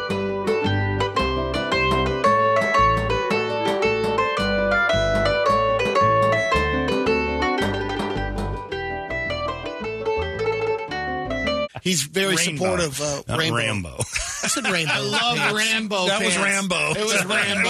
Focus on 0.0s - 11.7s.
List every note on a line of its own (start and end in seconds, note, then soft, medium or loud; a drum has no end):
0.08 0.45 G1 medium
0.08 0.46 G3 medium
0.08 0.43 G4 medium
0.08 0.45 B4 medium
0.08 riq medium
0.28 0.45 D4 medium
0.28 0.46 G4 soft
0.28 0.45 B4 medium
0.43 0.76 D4 soft
0.43 0.60 F#4 medium
0.43 0.76 G4 soft
0.43 0.65 A4 medium
0.43 0.76 B4 medium
0.47 riq medium
0.61 1.00 G1 loud
0.61 0.99 D3 medium
0.61 0.97 D4 medium
0.66 0.99 G4 medium
0.80 0.97 D4 soft
0.80 0.98 G4 soft
0.80 0.97 B4 soft
0.98 1.13 D4 soft
0.98 1.14 G4 soft
0.98 1.08 G4 medium
0.98 1.14 B4 medium
0.98 1.05 B4 loud
1.15 1.52 C3 medium
1.15 1.51 G4 medium
1.15 1.53 C5 medium
1.19 1.54 C2 medium
1.19 riq medium
1.36 1.52 C4 medium
1.36 1.53 D4 soft
1.36 1.53 E4 medium
1.54 1.83 C4 soft
1.54 1.83 D4 soft
1.54 1.84 E4 medium
1.54 1.71 B4 medium
1.54 1.71 D5 medium
1.54 riq soft
1.71 2.07 C2 loud
1.71 2.07 G3 medium
1.71 2.05 G4 medium
1.71 2.05 C5 loud
1.90 2.07 C4 medium
1.90 2.08 D4 medium
1.90 2.09 E4 medium
1.90 riq medium
2.06 2.22 C4 medium
2.06 2.22 D4 soft
2.06 2.23 E4 medium
2.06 2.23 G4 medium
2.06 2.23 B4 medium
2.24 2.60 A1 loud
2.24 2.60 A3 medium
2.24 2.56 A4 medium
2.24 2.58 C#5 loud
2.24 riq medium
2.43 2.59 G4 medium
2.43 2.59 A4 medium
2.43 2.59 C#5 medium
2.56 2.74 C#5 medium
2.56 2.75 E5 loud
2.60 2.90 G4 medium
2.60 2.90 A4 medium
2.60 2.90 C#5 medium
2.60 riq medium
2.74 3.13 E3 medium
2.74 3.07 A4 medium
2.74 3.09 C#5 loud
2.78 3.13 A1 loud
2.96 3.12 G4 medium
2.96 3.12 A4 medium
2.96 3.13 C#5 medium
2.96 riq medium
3.07 3.23 G4 medium
3.07 3.30 B4 loud
3.13 3.28 G4 soft
3.13 3.28 A4 medium
3.13 3.28 C#5 medium
3.23 3.59 F#4 medium
3.30 3.67 A1 medium
3.30 3.66 A3 medium
3.30 3.69 A4 loud
3.30 riq medium
3.48 3.65 F#4 soft
3.48 3.65 A4 soft
3.48 3.65 D5 medium
3.48 riq soft
3.59 3.77 E4 medium
3.65 3.96 F#4 medium
3.65 3.83 G4 medium
3.65 3.97 A4 soft
3.65 3.97 D5 medium
3.65 riq medium
3.78 4.16 F#4 medium
3.82 4.21 A1 loud
3.82 4.20 A3 medium
3.82 4.17 A4 loud
3.82 riq soft
4.03 4.21 F#4 soft
4.03 4.21 A4 soft
4.03 4.21 D5 soft
4.03 riq medium
4.18 4.36 A4 medium
4.18 4.36 C5 medium
4.22 4.37 F#4 soft
4.22 4.37 A4 soft
4.22 4.37 D5 medium
4.37 4.74 G1 medium
4.37 4.76 G3 medium
4.37 4.73 B4 medium
4.37 4.73 D5 loud
4.37 riq medium
4.57 4.74 F4 medium
4.57 4.74 G4 medium
4.57 4.75 B4 medium
4.71 5.05 F4 soft
4.71 4.88 D5 loud
4.71 4.89 F5 medium
4.76 5.05 G4 medium
4.76 5.06 B4 medium
4.89 5.25 B4 medium
4.89 5.25 E5 loud
4.93 5.28 G1 loud
4.93 5.30 D3 medium
5.13 5.29 F4 medium
5.13 5.29 G4 soft
5.13 5.30 B4 soft
5.13 riq medium
5.25 5.44 B4 medium
5.25 5.44 D5 medium
5.30 5.44 F4 medium
5.30 5.45 G4 soft
5.30 5.45 B4 medium
5.44 5.83 A1 medium
5.44 5.83 A3 medium
5.44 5.80 A4 medium
5.44 5.79 C#5 loud
5.50 riq medium
5.69 5.84 G4 medium
5.69 5.85 A4 soft
5.69 5.86 C#5 medium
5.79 5.98 G4 medium
5.79 5.95 B4 medium
5.85 6.13 G4 soft
5.85 6.14 A4 soft
5.85 6.14 C#5 medium
5.85 riq medium
5.95 6.31 C#5 loud
5.99 6.35 A1 loud
5.99 6.33 A4 medium
6.04 6.37 E3 medium
6.21 6.38 G4 medium
6.21 6.38 A4 soft
6.21 6.38 C#5 medium
6.21 riq medium
6.32 6.52 C#5 medium
6.32 6.50 E5 loud
6.39 6.52 G4 soft
6.39 6.52 A4 soft
6.39 6.52 C#5 medium
6.52 6.88 D2 medium
6.52 6.89 D3 medium
6.52 6.86 A4 medium
6.52 6.88 C5 medium
6.56 riq medium
6.72 6.89 C4 medium
6.72 6.89 D4 medium
6.72 6.90 F#4 medium
6.88 7.19 C4 soft
6.88 7.19 D4 soft
6.88 7.20 F#4 medium
6.88 7.05 G4 medium
6.88 7.05 B4 medium
6.88 riq medium
7.05 7.41 D2 loud
7.05 7.42 A3 medium
7.05 7.38 F#4 medium
7.05 7.41 A4 loud
7.26 7.41 C4 soft
7.26 7.42 D4 soft
7.26 7.41 F#4 medium
7.39 7.57 C4 medium
7.39 7.57 D4 medium
7.39 7.57 D4 soft
7.39 7.57 F#4 medium
7.58 7.96 G1 medium
7.58 8.32 D4 medium
7.58 7.64 G4 medium
7.58 riq medium
7.62 7.79 G3 medium
7.62 7.73 G4 medium
7.74 7.80 G4 medium
7.79 7.96 G4 soft
7.79 7.88 G4 soft
7.79 7.96 A4 soft
7.79 7.96 B4 medium
7.89 7.95 G4 medium
7.96 8.01 G4 soft
7.96 8.28 G4 medium
7.96 8.28 A4 soft
7.96 8.28 B4 soft
7.96 riq medium
8.02 8.09 G4 medium
8.10 8.51 D3 medium
8.10 8.16 G4 soft
8.15 8.52 G1 loud
8.15 8.27 G4 medium
8.15 riq soft
8.35 8.51 G4 medium
8.35 8.52 A4 soft
8.35 8.52 B4 medium
8.35 riq medium
8.53 8.67 G4 soft
8.53 8.68 A4 soft
8.53 8.68 B4 medium
8.53 riq soft
8.69 8.96 E1 medium
8.69 9.07 E3 soft
8.69 9.07 G4 medium
8.90 9.07 D4 soft
8.90 9.08 E4 soft
8.90 9.08 G4 soft
9.08 9.21 B1 medium
9.08 9.38 D4 soft
9.08 9.39 E4 soft
9.08 9.39 G4 soft
9.08 9.28 E5 medium
9.25 9.62 E1 medium
9.25 9.63 B2 soft
9.30 9.47 D5 medium
9.44 9.62 D4 soft
9.44 9.61 E4 soft
9.44 9.62 G4 soft
9.44 9.64 C5 medium
9.63 9.77 D4 soft
9.63 9.77 E4 soft
9.63 9.78 G4 soft
9.63 9.81 B4 medium
9.80 10.06 A1 medium
9.80 10.16 A3 soft
9.84 10.01 A4 soft
9.99 10.15 G4 soft
9.99 10.15 A4 soft
9.99 10.16 C#5 soft
10.06 10.20 A4 medium
10.16 10.29 E2 medium
10.16 10.46 G4 soft
10.16 10.47 A4 soft
10.16 10.47 C#5 soft
10.22 10.37 G4 medium
10.33 10.71 A1 medium
10.33 10.70 E3 soft
10.39 10.45 A4 medium
10.46 10.51 A4 medium
10.52 10.68 G4 soft
10.52 10.59 A4 medium
10.52 10.68 A4 soft
10.52 10.68 C#5 soft
10.61 10.65 A4 medium
10.66 10.84 G4 soft
10.66 10.74 A4 medium
10.66 10.85 A4 soft
10.66 10.85 C#5 soft
10.78 10.83 A4 soft
10.88 11.13 D2 medium
10.88 11.25 D3 medium
10.88 11.25 F#4 medium
11.06 11.24 C4 soft
11.06 11.24 D4 soft
11.06 11.25 F#4 soft
11.25 11.37 A1 medium
11.25 11.56 C4 soft
11.25 11.56 D4 soft
11.25 11.56 F#4 soft
11.30 11.46 E5 medium
11.41 11.68 D2 medium
11.41 11.68 A3 medium
11.47 11.68 D5 medium
11.65 11.68 C4 soft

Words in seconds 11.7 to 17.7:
He's very Rainbow. supportive. Uh, Not rainbow. Rambo. I said rainbow. I love pants. Rambo. That was. Rambo. It was That Rambo.